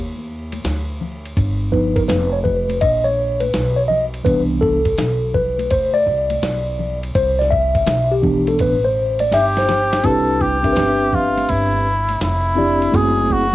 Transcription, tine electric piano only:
1.72 2.25 F3 medium
1.72 2.25 B3 medium
1.72 2.25 D#4 medium
1.72 1.97 B4 medium
1.96 2.02 A#4 medium
2.08 2.31 B4 medium
2.33 2.38 C#5 medium
2.44 2.82 B4 medium
2.81 3.06 D#5 medium
3.04 3.42 C#5 medium
3.40 3.78 B4 medium
3.76 3.82 C#5 medium
3.88 4.05 D#5 medium
4.24 4.77 E3 medium
4.24 4.78 B3 medium
4.24 4.78 D4 medium
4.24 4.41 B4 loud
4.61 5.36 A4 medium
5.34 5.72 B4 medium
5.71 5.95 C5 loud
5.94 6.99 D5 loud
7.15 7.40 C5 loud
7.39 7.52 D5 medium
7.51 8.13 E5 loud
8.12 8.49 G4 medium
8.22 8.75 E3 medium
8.22 8.76 B3 medium
8.22 8.76 D4 medium
8.48 8.60 A4 medium
8.61 8.85 B4 loud
8.85 9.21 C5 medium
9.20 9.33 D5 medium
9.34 9.44 E5 loud
9.58 10.02 C5 medium
10.03 10.56 C4 medium
10.03 10.56 D4 medium
10.03 10.56 E4 medium
10.03 10.57 G4 medium
10.03 10.57 B4 medium
10.63 11.87 C4 medium
10.63 11.87 D4 medium
10.63 11.88 G4 medium
10.63 10.70 A#4 medium
10.63 11.87 E5 medium
10.73 11.91 B4 medium
12.55 12.90 C4 medium
12.55 12.90 D4 medium
12.55 12.90 E4 medium
12.55 12.91 G4 medium
12.55 12.91 D5 medium
12.92 13.45 A3 medium
12.92 13.45 C4 medium
12.92 13.45 E4 medium
12.92 13.46 F#4 medium
12.92 13.46 G#4 medium

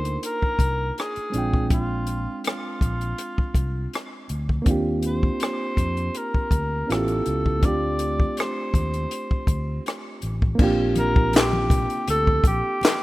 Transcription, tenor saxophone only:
0.00 0.19 C5 medium
0.25 0.94 A#4 loud
1.00 1.68 G#4 medium
1.73 2.42 F4 medium
2.48 3.90 F4 medium
5.07 6.19 C5 medium
6.17 6.93 A#4 medium
6.91 7.66 A4 medium
7.65 8.41 D5 loud
8.39 9.86 C5 medium
10.99 11.37 A#4 loud
11.35 12.08 G4 loud
12.10 12.43 A4 loud
12.47 13.02 G4 loud

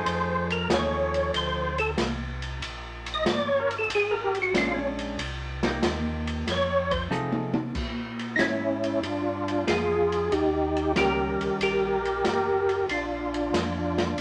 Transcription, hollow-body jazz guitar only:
0.00 0.66 F3 medium
0.00 0.66 A3 medium
0.00 0.66 D#4 medium
0.00 0.66 G#4 medium
0.70 1.69 F3 medium
0.70 1.69 A3 medium
0.70 1.70 D#4 medium
0.70 1.70 G#4 medium
4.55 5.19 G#3 medium
4.55 5.19 C#4 medium
4.55 5.19 D4 medium
5.63 6.43 A#3 medium
5.63 6.43 D#4 medium
5.63 6.44 G4 medium
7.11 7.51 F3 medium
7.11 7.51 A3 medium
7.11 7.51 D#4 medium
7.11 7.51 G#4 medium
10.96 11.96 D#3 medium
10.96 11.96 G3 medium
10.96 11.96 C#4 medium

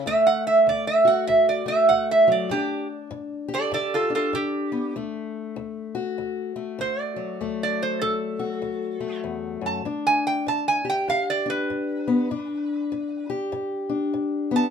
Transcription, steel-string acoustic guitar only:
0.06 0.62 D2 medium
0.06 1.65 A3 medium
0.67 1.23 D2 medium
1.05 2.48 F#4 medium
1.28 1.85 D2 medium
1.66 2.51 A3 medium
1.90 2.46 D2 medium
2.28 2.51 F#3 medium
2.49 3.06 G2 medium
2.49 4.09 D4 medium
3.11 3.68 G2 medium
3.48 4.92 G4 medium
3.72 4.29 G2 medium
4.10 4.96 D4 medium
4.33 4.90 G2 medium
4.72 4.93 B3 medium
4.96 5.52 D2 medium
4.96 6.55 A3 medium
5.56 6.13 D2 medium
5.95 7.38 F#4 medium
6.18 6.74 D2 medium
6.56 7.40 A3 medium
6.79 7.35 D2 medium
7.16 9.85 F#3 medium
7.41 7.97 D2 medium
7.41 8.99 A3 medium
8.02 8.58 D2 medium
8.39 9.83 F#4 medium
8.62 9.19 D2 medium
9.00 9.85 A3 medium
9.23 9.61 E2 medium
9.61 9.85 F#2 medium
9.85 10.42 G2 medium
9.85 11.45 D4 medium
10.46 11.03 G2 medium
10.85 12.28 G4 medium
11.08 11.64 G2 medium
11.46 12.31 D4 medium
11.70 12.26 G2 medium
12.08 12.28 B3 medium
12.31 12.87 G2 medium
12.31 13.89 D4 medium
12.92 13.48 G2 medium
13.30 14.71 G4 medium
13.52 14.09 G2 medium
13.89 14.71 D4 medium
14.14 14.70 G2 medium
14.51 14.71 B3 medium

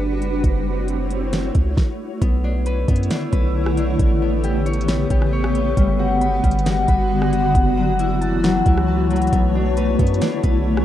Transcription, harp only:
2.21 2.88 B3 medium
2.44 3.10 D4 medium
2.66 3.32 B4 medium
2.89 4.21 B3 medium
3.10 3.77 D4 medium
3.32 5.37 B4 medium
3.77 4.72 D4 medium
4.22 4.88 B3 medium
4.44 5.10 G4 medium
4.66 5.32 C#5 medium
4.88 5.55 B3 medium
5.11 6.05 G4 medium
5.33 7.24 C#5 medium
5.55 8.66 B3 medium
5.77 6.42 G3 medium
5.99 6.66 F#4 medium
6.21 6.88 B5 medium
6.44 7.60 G3 medium
6.66 7.32 F#4 medium
6.89 8.24 B5 medium
7.33 9.76 F#4 medium
7.77 8.42 F#3 medium
7.99 8.66 E4 medium
8.21 8.88 A5 medium
8.43 9.09 F#3 medium
8.67 10.85 E4 medium
8.88 10.33 A5 medium
9.11 9.38 F#3 medium
9.33 9.99 B3 loud
9.55 10.21 D4 medium
9.77 10.43 B4 medium
10.00 10.85 B3 medium
10.21 10.85 D4 medium
10.43 10.85 B4 medium

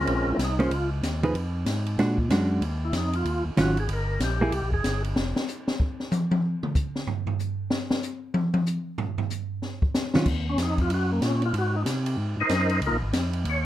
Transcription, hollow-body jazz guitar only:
0.59 0.70 A#3 medium
0.59 0.70 C#4 medium
0.59 0.71 G#4 medium
0.59 0.71 C5 medium
1.23 1.34 F3 medium
1.23 1.34 D#4 medium
1.23 1.34 G#4 medium
1.23 1.34 B4 medium
1.99 2.17 G#3 medium
1.99 2.17 D4 medium
1.99 2.17 F#4 medium
2.31 2.62 G#3 medium
2.31 2.63 D4 soft
2.31 2.63 F#4 medium
3.57 3.75 D#3 medium
3.57 3.75 F#3 medium
3.57 3.75 C#4 medium
3.57 3.76 F4 medium
4.41 4.52 A#3 medium
4.41 4.52 E4 medium
4.41 4.52 G#4 medium
10.15 10.25 D#3 medium
10.15 10.26 F#3 medium
10.15 10.26 C#4 medium
10.15 10.26 F4 medium

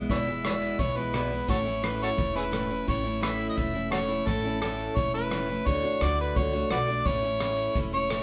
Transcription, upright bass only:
0.10 0.70 E1 medium
0.79 1.40 B1 medium
1.49 2.09 A1 medium
2.18 2.79 E1 medium
2.88 3.49 A1 medium
3.57 4.18 E1 medium
4.27 4.88 A1 medium
4.96 5.57 E1 medium
5.67 5.97 D2 medium
6.01 6.31 D2 medium
6.36 6.66 C#2 medium
6.72 7.01 B1 medium
7.06 7.67 A1 medium
7.75 8.22 E1 medium

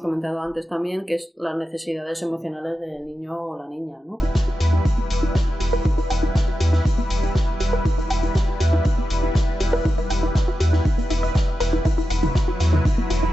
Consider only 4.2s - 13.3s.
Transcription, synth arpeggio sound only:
4.23 4.31 E4 medium
4.35 4.47 G4 medium
4.48 4.53 F#4 medium
4.60 4.65 G4 medium
4.73 4.78 E4 medium
4.85 4.93 D#4 medium
4.98 5.06 B3 medium
5.23 5.31 E4 medium
5.35 5.47 G4 medium
5.60 5.65 G4 medium
5.73 5.85 B4 loud
5.85 5.93 E4 loud
5.98 6.06 E4 loud
6.10 6.18 G5 loud
6.23 6.31 E4 medium
6.35 6.47 G4 medium
6.48 6.53 F#4 medium
6.60 6.65 G4 medium
6.73 6.78 E4 medium
6.85 6.93 D#4 medium
6.98 7.06 B3 medium
7.23 7.31 E4 medium
7.35 7.47 G4 medium
7.60 7.65 G4 medium
7.73 7.85 B4 loud
7.85 7.93 E4 loud
7.98 8.06 E4 loud
8.10 8.18 G5 loud
8.23 8.31 E4 medium
8.35 8.47 G4 medium
8.48 8.53 F#4 medium
8.60 8.65 G4 medium
8.73 8.78 E4 medium
8.85 8.94 D#4 medium
8.98 9.06 B3 medium
9.23 9.31 E4 medium
9.35 9.47 G4 medium
9.61 9.65 G4 medium
9.73 9.85 B4 loud
9.85 9.93 E4 loud
9.98 10.06 E4 loud
10.10 10.18 G5 loud
10.23 10.31 E4 medium
10.35 10.47 G4 medium
10.48 10.53 F#4 medium
10.60 10.65 G4 medium
10.73 10.78 E4 medium
10.85 10.93 D#4 medium
10.98 11.06 B3 medium
11.10 11.22 E4 loud
11.23 11.35 E5 loud
11.35 11.47 G5 medium
11.60 11.72 B4 medium
11.73 11.78 E4 medium
11.85 11.93 E4 loud
11.98 12.06 E4 loud
12.10 12.18 F#5 loud
12.23 12.31 E4 medium
12.35 12.47 F#4 medium
12.48 12.53 F#4 medium
12.60 12.65 F#4 medium
12.73 12.78 E4 medium
12.85 12.93 D#4 medium
12.98 13.06 B3 medium
13.10 13.22 F#4 medium
13.23 13.31 E4 medium

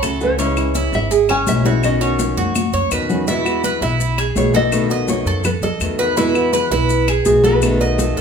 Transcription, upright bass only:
0.02 0.87 C#2 medium
0.92 1.43 G#1 medium
1.47 2.31 B1 medium
2.37 2.71 F#2 medium
2.73 2.90 F#2 medium
2.91 3.76 E2 medium
3.81 4.32 B1 medium
4.36 5.21 B1 medium
5.25 5.60 F#2 medium
5.62 5.79 F#2 medium
5.81 6.65 E2 medium
6.71 7.22 B1 medium
7.25 8.11 B1 medium
8.16 8.20 F#2 medium

